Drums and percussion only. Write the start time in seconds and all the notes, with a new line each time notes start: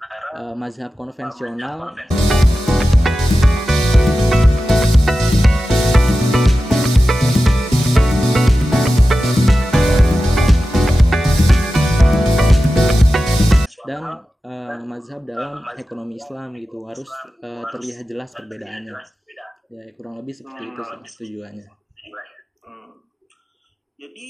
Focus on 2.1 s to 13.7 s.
2.18 open hi-hat
2.42 kick
2.68 open hi-hat, high conga
2.93 kick
3.19 open hi-hat
3.31 high conga
3.43 kick
3.69 open hi-hat
3.94 kick
4.07 high conga
4.19 open hi-hat
4.44 kick
4.69 open hi-hat, high conga
4.94 kick
5.20 open hi-hat
5.32 high conga
5.45 kick
5.70 open hi-hat
5.95 kick
6.08 high conga
6.21 open hi-hat
6.46 kick, snare
6.71 snare, open hi-hat, high conga
6.96 kick
7.21 open hi-hat, low conga
7.35 high conga
7.46 kick, snare
7.72 open hi-hat, low conga
7.97 kick
8.11 high conga
8.23 open hi-hat
8.47 kick, snare
8.61 low conga
8.72 open hi-hat, high conga
8.98 kick
9.23 snare, open hi-hat
9.37 high conga
9.48 kick, snare
9.73 open hi-hat, low conga
9.99 kick
10.11 high conga
10.24 open hi-hat
10.48 kick, snare
10.74 snare, open hi-hat, high conga
11.00 kick
11.24 open hi-hat, low conga
11.39 high conga
11.50 kick, snare
11.75 open hi-hat, low conga
12.00 kick
12.13 high conga
12.26 open hi-hat
12.50 kick, snare
12.64 low conga
12.76 open hi-hat, high conga
13.01 kick
13.26 snare, open hi-hat
13.40 high conga
13.52 kick, snare